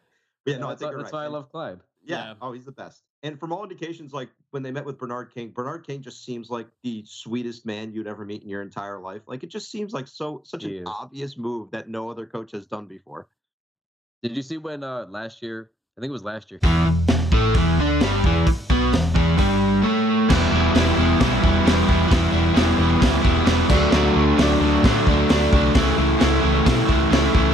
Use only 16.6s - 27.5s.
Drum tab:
CC |--------|--------|x-------|-------x|
HH |o-o-o-o-|o-o-o---|--o-o-o-|o-o-o-o-|
SD |--o---o-|--o-----|o-o-o-o-|o-o-o-o-|
BD |o--oo--o|oo-oo---|o---oo-o|o---oo-o|

CC |--------|--------|
HH |--o-o-o-|o-o-o-o-|
SD |o-o-o-o-|o-o-o-o-|
BD |----oo-o|o---oo-o|